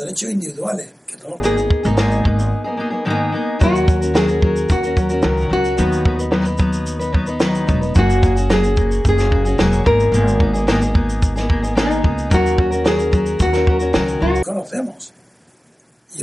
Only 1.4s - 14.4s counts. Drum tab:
SH |xx-xxx-x--------|xxxxxx-xxxxxxx-x|xx-xxxxxxx-xxxxx|xxxxxxxxxx-xxx-x|
SD |----o-----------|----o-------o---|----o-------o---|----o----o--o---|
BD |--o---o---------|o-o---o-o-o-----|--o---o---o---o-|o-o---o-o-o---o-|

SH |xx-xxx-xxx-xxx-x|xx-xxxxxxx-xxx-x|
SD |----o----o--o---|----o----o--o---|
BD |--o---o-o-o---o-|o-o---o-o-o-----|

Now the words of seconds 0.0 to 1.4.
derechos individuales, que todos